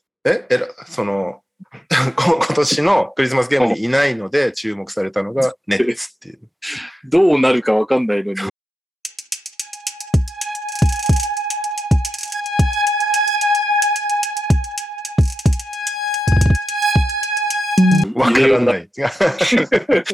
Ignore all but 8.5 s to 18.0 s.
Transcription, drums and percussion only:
9.05 closed hi-hat
9.19 closed hi-hat
9.32 closed hi-hat
9.46 closed hi-hat
9.59 closed hi-hat
9.73 closed hi-hat
9.87 closed hi-hat
10.00 closed hi-hat
10.14 kick, closed hi-hat
10.28 closed hi-hat
10.41 closed hi-hat
10.55 closed hi-hat
10.69 closed hi-hat
10.72 closed hi-hat
10.75 closed hi-hat
10.79 kick, closed hi-hat
10.82 closed hi-hat
10.86 closed hi-hat
10.89 closed hi-hat
10.92 closed hi-hat
10.96 closed hi-hat
10.99 closed hi-hat
11.03 closed hi-hat
11.06 kick, closed hi-hat
11.09 closed hi-hat
11.13 closed hi-hat
11.16 closed hi-hat
11.20 closed hi-hat
11.23 closed hi-hat
11.37 closed hi-hat
11.50 closed hi-hat
11.64 closed hi-hat
11.78 closed hi-hat
11.91 kick, closed hi-hat
12.05 closed hi-hat
12.14 closed hi-hat
12.18 closed hi-hat
12.21 closed hi-hat
12.23 closed hi-hat
12.25 closed hi-hat
12.28 closed hi-hat
12.30 closed hi-hat
12.32 closed hi-hat
12.46 closed hi-hat
12.59 kick, closed hi-hat
12.73 closed hi-hat
12.87 closed hi-hat
13.00 closed hi-hat
13.14 closed hi-hat
13.28 closed hi-hat
13.41 closed hi-hat
13.55 closed hi-hat
13.82 closed hi-hat
13.96 closed hi-hat
14.09 closed hi-hat
14.23 closed hi-hat
14.37 closed hi-hat
14.50 kick, closed hi-hat
14.64 closed hi-hat
14.78 closed hi-hat
15.05 closed hi-hat
15.18 kick, closed hi-hat
15.21 closed hi-hat
15.23 closed hi-hat
15.25 closed hi-hat
15.28 closed hi-hat
15.30 closed hi-hat
15.32 closed hi-hat
15.39 closed hi-hat
15.46 kick, closed hi-hat
15.53 closed hi-hat
15.59 closed hi-hat
15.73 closed hi-hat
15.87 closed hi-hat
16.14 closed hi-hat
16.28 kick, closed hi-hat
16.32 kick
16.37 kick
16.41 kick, closed hi-hat
16.46 kick
16.50 kick
16.55 closed hi-hat
16.69 closed hi-hat
16.82 closed hi-hat
16.96 kick
17.09 closed hi-hat
17.23 closed hi-hat
17.37 closed hi-hat
17.50 closed hi-hat
17.78 closed hi-hat
17.91 closed hi-hat
17.95 closed hi-hat

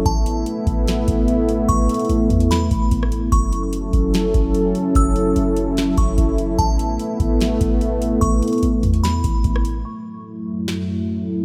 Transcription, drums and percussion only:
0.06 kick, closed hi-hat
0.26 closed hi-hat
0.46 closed hi-hat
0.67 kick, closed hi-hat
0.87 snare, closed hi-hat
1.08 kick, closed hi-hat
1.28 closed hi-hat
1.49 closed hi-hat
1.69 kick, closed hi-hat
1.89 closed hi-hat
1.94 closed hi-hat
1.99 closed hi-hat
2.05 closed hi-hat
2.09 closed hi-hat
2.30 kick, closed hi-hat, open hi-hat
2.40 closed hi-hat
2.51 snare, closed hi-hat
2.71 kick, closed hi-hat
2.91 kick, closed hi-hat
3.03 cross-stick
3.12 closed hi-hat
3.32 kick, closed hi-hat
3.53 closed hi-hat
3.73 closed hi-hat
3.93 kick, closed hi-hat
4.14 snare, closed hi-hat
4.34 kick, closed hi-hat
4.54 closed hi-hat
4.75 closed hi-hat
4.95 kick, closed hi-hat
5.16 closed hi-hat
5.36 closed hi-hat
5.56 closed hi-hat
5.77 snare, closed hi-hat
5.97 kick, closed hi-hat
6.18 kick, closed hi-hat
6.38 closed hi-hat
6.59 kick, closed hi-hat
6.79 closed hi-hat
6.99 closed hi-hat
7.20 kick, closed hi-hat
7.41 snare, closed hi-hat
7.61 kick, closed hi-hat
7.81 closed hi-hat
8.02 closed hi-hat
8.22 kick, closed hi-hat
8.42 closed hi-hat
8.48 closed hi-hat
8.53 closed hi-hat
8.58 closed hi-hat
8.63 closed hi-hat
8.83 kick, closed hi-hat, open hi-hat
8.94 closed hi-hat
9.04 snare, closed hi-hat
9.24 kick, closed hi-hat
9.44 kick, closed hi-hat
9.56 cross-stick
9.65 closed hi-hat
10.68 snare

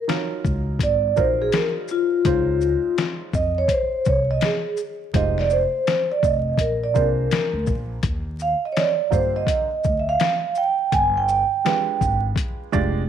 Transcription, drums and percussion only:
0.09 snare, closed hi-hat
0.45 kick, shaker
0.79 kick, closed hi-hat
1.17 kick, shaker
1.52 snare, closed hi-hat
1.88 shaker
2.25 kick, closed hi-hat
2.61 shaker
2.98 snare, closed hi-hat
3.34 kick, shaker
3.68 kick, closed hi-hat
4.05 kick, shaker
4.41 snare, closed hi-hat
4.77 shaker
5.14 kick, closed hi-hat
5.38 snare
5.50 shaker
5.87 snare, closed hi-hat
6.23 kick, shaker
6.58 kick, closed hi-hat
6.95 kick, shaker
7.31 snare, closed hi-hat
7.66 kick, shaker
8.03 kick, closed hi-hat
8.39 shaker
8.77 snare, closed hi-hat
9.12 kick, shaker
9.47 kick, closed hi-hat
9.84 kick, shaker
10.20 snare, closed hi-hat
10.55 shaker
10.92 kick, closed hi-hat
11.28 shaker
11.66 snare, closed hi-hat
12.01 kick, shaker
12.36 kick, closed hi-hat
12.73 kick, shaker

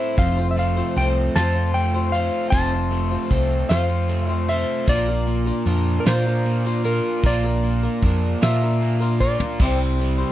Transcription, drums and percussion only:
0.18 kick, closed hi-hat
0.57 closed hi-hat
0.96 closed hi-hat
1.35 snare, closed hi-hat
1.74 closed hi-hat
2.13 closed hi-hat
2.52 kick, closed hi-hat
2.92 closed hi-hat
3.31 kick, closed hi-hat
3.70 snare, closed hi-hat
4.09 closed hi-hat
4.48 closed hi-hat
4.87 kick, closed hi-hat
5.27 closed hi-hat
5.66 closed hi-hat
6.06 snare, closed hi-hat
6.45 closed hi-hat
6.84 closed hi-hat
7.23 kick, closed hi-hat
7.63 closed hi-hat
8.02 kick, closed hi-hat
8.42 snare, closed hi-hat
8.81 closed hi-hat
9.21 kick
9.40 floor tom
9.60 kick, crash
9.99 closed hi-hat

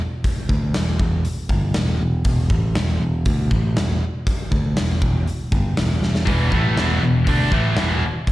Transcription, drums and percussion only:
0.24 kick, open hi-hat
0.49 kick
0.74 snare, open hi-hat
0.99 kick
1.25 open hi-hat
1.49 kick
1.74 snare, open hi-hat
2.25 kick, open hi-hat
2.50 kick
2.75 snare, open hi-hat
3.25 kick, open hi-hat
3.51 kick
3.77 snare, open hi-hat
4.27 kick, open hi-hat
4.52 kick
4.77 snare, open hi-hat
5.02 kick
5.28 open hi-hat
5.52 kick
5.77 snare, open hi-hat
6.03 snare
6.15 snare
6.27 kick, open hi-hat
6.52 kick
6.77 snare, open hi-hat
7.27 kick, open hi-hat
7.52 kick
7.76 snare, open hi-hat
8.27 kick, open hi-hat

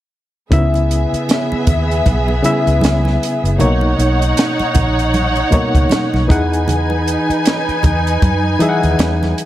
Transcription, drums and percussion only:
0.52 kick, closed hi-hat, muted conga, low conga
0.74 closed hi-hat, muted conga
0.91 closed hi-hat
1.14 closed hi-hat
1.29 snare, closed hi-hat, muted conga
1.52 muted conga
1.67 kick, closed hi-hat, low conga
1.91 closed hi-hat
2.06 kick, closed hi-hat, muted conga, high conga
2.28 muted conga
2.44 closed hi-hat, high conga
2.67 closed hi-hat
2.81 snare, closed hi-hat, muted conga, high conga
3.05 snare, high conga
3.23 closed hi-hat
3.45 closed hi-hat
3.60 closed hi-hat, low conga
3.81 muted conga
3.99 closed hi-hat
4.22 closed hi-hat
4.37 snare, closed hi-hat
4.59 closed hi-hat, muted conga
4.74 kick, closed hi-hat, low conga
4.99 closed hi-hat
5.14 closed hi-hat, high conga
5.35 closed hi-hat, muted conga
5.52 kick, closed hi-hat, high conga
5.75 kick, closed hi-hat
5.89 snare, closed hi-hat, muted conga, high conga
6.14 snare, muted conga, high conga
6.30 kick, closed hi-hat
6.53 closed hi-hat
6.68 closed hi-hat, muted conga, low conga
6.90 muted conga
7.08 closed hi-hat
7.30 closed hi-hat
7.45 snare, closed hi-hat
7.69 closed hi-hat
7.83 kick, closed hi-hat, low conga
8.07 closed hi-hat
8.22 kick, closed hi-hat, muted conga, high conga
8.60 closed hi-hat, high conga
8.83 closed hi-hat
8.99 snare, closed hi-hat, high conga
9.22 snare, muted conga, high conga
9.38 closed hi-hat

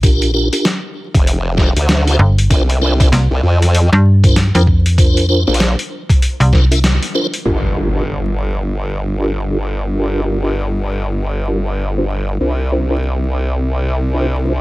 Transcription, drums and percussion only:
0.03 kick, closed hi-hat
0.22 closed hi-hat
0.53 closed hi-hat
0.65 snare, closed hi-hat
1.14 kick, closed hi-hat
1.27 closed hi-hat
1.58 kick, snare
1.77 closed hi-hat
1.89 snare, closed hi-hat
2.08 closed hi-hat
2.38 closed hi-hat
2.51 kick, closed hi-hat
2.70 closed hi-hat
3.00 kick, closed hi-hat
3.13 snare, closed hi-hat
3.62 cross-stick, closed hi-hat
3.75 closed hi-hat
3.93 cross-stick
4.24 kick, closed hi-hat
4.36 snare, closed hi-hat
4.55 closed hi-hat
4.67 kick
4.86 closed hi-hat
4.98 kick, closed hi-hat
5.17 closed hi-hat
5.54 closed hi-hat
5.60 snare, closed hi-hat
5.79 closed hi-hat
6.09 kick, cross-stick, closed hi-hat
6.22 closed hi-hat
6.41 closed hi-hat
6.53 kick, snare
6.72 closed hi-hat
6.84 snare, closed hi-hat
7.03 closed hi-hat
7.34 closed hi-hat

